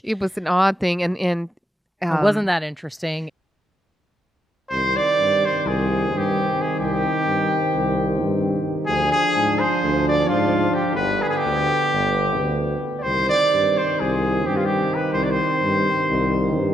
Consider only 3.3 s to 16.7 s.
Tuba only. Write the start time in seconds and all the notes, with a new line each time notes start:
4.71 C2
5.20 G2
5.65 C2
6.14 G2
6.80 C2
7.27 G2
7.74 C2
8.23 G2
8.88 D2
9.36 G#2
9.83 D2
10.31 G#2
10.95 G1
11.45 D2
11.93 G1
12.40 D2
13.05 C2
13.54 G2
14.01 C2
14.49 G2
15.13 C2
15.62 G2
16.09 C2
16.58 G2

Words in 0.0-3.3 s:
It was an odd thing, and and it um, wasn't that interesting.